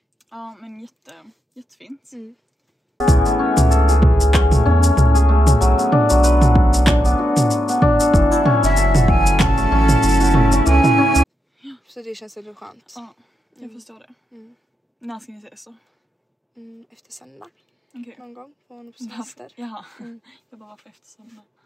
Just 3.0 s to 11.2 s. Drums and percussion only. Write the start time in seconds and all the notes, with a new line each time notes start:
3.08 kick, mid tom, shaker
3.26 shaker
3.57 mid tom, shaker
3.71 shaker
3.89 shaker
4.02 kick, mid tom
4.21 shaker
4.34 kick, clap, shaker
4.52 mid tom, shaker
4.83 shaker
4.97 mid tom, shaker
5.16 shaker
5.47 mid tom, shaker
5.62 shaker
5.79 shaker
5.92 mid tom
6.10 shaker
6.24 shaker
6.42 mid tom, shaker
6.55 kick
6.74 shaker
6.87 kick, clap, mid tom, shaker
7.05 shaker
7.37 mid tom, shaker
7.51 shaker
7.69 shaker
7.82 kick, mid tom
8.00 shaker
8.14 kick, shaker
8.32 shaker
8.46 mid tom
8.64 shaker
8.77 shaker
8.95 mid tom, shaker
9.08 kick
9.26 shaker
9.40 kick, clap, mid tom, shaker
9.58 shaker
9.89 mid tom, shaker
10.03 shaker
10.09 shaker
10.14 shaker
10.20 shaker
10.24 shaker
10.34 mid tom
10.52 shaker
10.66 shaker
10.84 mid tom, shaker
11.15 shaker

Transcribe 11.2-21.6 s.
så det känns ändå skönt. Ja, jag förstår det. När ska ni ses då? Mm, efter söndag Okej. någon gång på en Varför? semester. Jaha. Jag bara varför efter söndag?